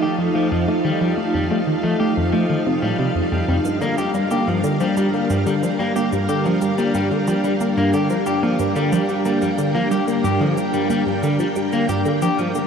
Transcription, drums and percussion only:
3.65 cabasa
3.81 low bongo, cabasa
3.98 cabasa
4.14 cabasa
4.31 cabasa
4.64 low bongo, cabasa
4.80 cabasa
4.97 cabasa
5.30 cabasa
5.46 low bongo, cabasa
5.63 cabasa
5.96 cabasa
6.12 cabasa
6.29 low bongo, cabasa
6.45 cabasa
6.61 cabasa
6.78 cabasa
6.94 cabasa
7.11 low bongo
7.27 cabasa
7.44 cabasa
7.60 cabasa
7.93 low bongo, cabasa
8.10 cabasa
8.26 cabasa
8.59 cabasa
8.76 low bongo, cabasa
8.92 cabasa
9.09 cabasa
9.25 cabasa
9.42 cabasa
9.58 low bongo, cabasa
9.91 cabasa
10.08 cabasa
10.24 cabasa
10.41 low bongo
10.57 cabasa
10.74 cabasa
10.90 cabasa
11.23 low bongo, cabasa
11.39 cabasa
11.56 cabasa
11.72 cabasa
11.89 cabasa
12.05 low bongo, cabasa
12.22 cabasa
12.39 cabasa
12.55 cabasa

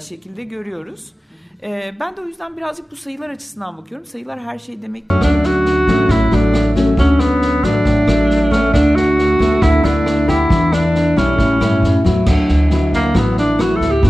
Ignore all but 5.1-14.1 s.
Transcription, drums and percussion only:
5.21 kick, cross-stick, snare
5.43 snare
5.65 snare
5.87 kick, snare
6.09 kick, cross-stick, snare
6.31 snare
6.54 cross-stick, snare
6.75 kick, snare
6.97 kick, snare
7.19 cross-stick, snare
7.41 snare
7.63 kick, snare
7.85 kick, snare
8.07 cross-stick, snare
8.30 snare
8.52 kick, snare
8.74 kick, cross-stick, snare
8.96 snare
9.18 snare
9.40 kick, snare
9.62 kick, cross-stick, snare
9.84 snare
10.06 cross-stick, snare
10.28 kick, snare
10.50 kick, snare
10.72 cross-stick, snare
10.95 snare
11.17 kick, snare
11.39 kick, snare
11.61 cross-stick, snare
11.84 snare
12.05 kick, snare
12.26 kick, cross-stick, snare, crash
12.48 snare
12.70 snare
12.93 kick, snare
13.15 kick, cross-stick, snare
13.37 snare
13.59 cross-stick, snare
13.81 kick, snare
14.03 kick, snare

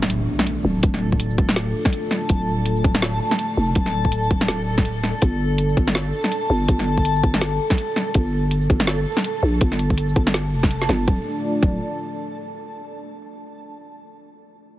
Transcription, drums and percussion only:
0.02 snare
0.10 closed hi-hat
0.39 snare, shaker
0.47 closed hi-hat
0.83 kick, closed hi-hat
0.94 snare
1.12 kick
1.20 closed hi-hat
1.30 shaker
1.38 kick
1.49 snare, shaker
1.56 snare, closed hi-hat
1.85 kick, snare
1.93 closed hi-hat
2.11 snare
2.29 kick, closed hi-hat
2.66 closed hi-hat
2.76 shaker
2.84 kick
2.95 snare
3.02 snare, closed hi-hat
3.31 snare, shaker
3.39 closed hi-hat
3.75 kick, closed hi-hat
3.86 snare
4.04 kick, shaker
4.12 closed hi-hat
4.23 shaker
4.31 kick
4.41 snare, shaker
4.48 snare, closed hi-hat
4.78 kick, snare
4.85 closed hi-hat
5.04 snare
5.22 kick, closed hi-hat
5.58 closed hi-hat
5.69 shaker
5.77 kick
5.88 snare
5.95 snare, closed hi-hat
6.24 snare, shaker
6.32 closed hi-hat
6.68 kick, closed hi-hat
6.79 snare
6.98 kick
7.05 closed hi-hat
7.16 shaker
7.24 kick
7.34 snare, shaker
7.41 snare, closed hi-hat
7.70 kick, snare
7.78 closed hi-hat
7.96 snare
8.14 kick, closed hi-hat
8.51 closed hi-hat
8.62 shaker
8.70 kick
8.80 snare
8.87 snare, closed hi-hat
9.17 snare, shaker
9.24 closed hi-hat
9.61 kick, closed hi-hat
9.72 snare
9.79 closed hi-hat
9.90 kick, shaker
9.98 closed hi-hat
10.09 shaker
10.16 kick
10.27 snare, shaker
10.34 snare, closed hi-hat
10.63 kick, snare
10.71 closed hi-hat
10.82 snare
10.89 snare, closed hi-hat, shaker
11.08 kick
11.63 kick

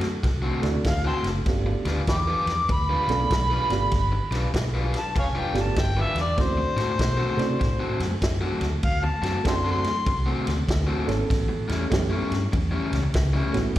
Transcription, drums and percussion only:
0.01 snare, ride
0.23 kick, snare, ride
0.63 snare, ride
0.84 kick, snare, ride
1.24 snare, ride
1.46 kick, snare, ride
1.85 snare, ride
2.07 kick, snare, ride
2.47 snare, ride
2.69 kick, ride
3.09 snare, ride
3.31 kick, snare, ride
3.70 snare, ride
3.91 kick, snare, ride
4.32 snare, ride
4.54 kick, snare, ride
4.94 snare, ride
5.16 kick, ride
5.55 snare, ride
5.76 kick, snare, ride
6.15 snare, ride
6.38 kick, snare, ride
6.77 snare, ride
6.99 kick, snare, ride
7.39 snare, ride
7.61 kick, snare, ride
8.00 snare, ride
8.22 kick, snare, ride
8.61 snare, ride
8.83 kick, ride
9.23 snare, ride
9.45 kick, snare, ride
9.84 snare, ride
10.06 kick, ride
10.47 snare, ride
10.69 kick, snare, ride
11.09 snare, ride
11.30 kick, snare, ride
11.69 snare, ride
11.92 kick, snare, ride
12.32 snare, ride
12.53 kick, ride
12.93 snare, ride
13.14 kick, snare, ride
13.54 snare, ride
13.76 ride

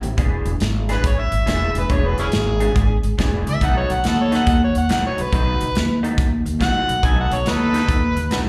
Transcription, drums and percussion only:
0.03 closed hi-hat
0.18 kick, closed hi-hat
0.46 closed hi-hat
0.60 snare, closed hi-hat
0.89 snare, closed hi-hat
1.04 kick, closed hi-hat
1.32 closed hi-hat
1.47 snare, closed hi-hat
1.75 closed hi-hat
1.90 kick, closed hi-hat
2.18 closed hi-hat
2.32 snare, closed hi-hat
2.60 closed hi-hat
2.76 kick, closed hi-hat
3.03 closed hi-hat
3.19 kick, snare, closed hi-hat
3.47 closed hi-hat
3.61 kick, closed hi-hat
3.90 closed hi-hat
4.04 snare, closed hi-hat
4.32 snare, closed hi-hat
4.47 kick, closed hi-hat
4.75 closed hi-hat
4.89 snare, closed hi-hat
5.18 closed hi-hat
5.33 kick, closed hi-hat
5.61 closed hi-hat
5.75 snare, closed hi-hat
6.04 closed hi-hat
6.18 kick, closed hi-hat
6.46 closed hi-hat
6.61 kick, snare, closed hi-hat
6.89 closed hi-hat
7.03 kick, closed hi-hat
7.31 closed hi-hat
7.46 snare, closed hi-hat
7.74 snare, closed hi-hat
7.89 kick, closed hi-hat
8.17 closed hi-hat
8.31 snare, closed hi-hat

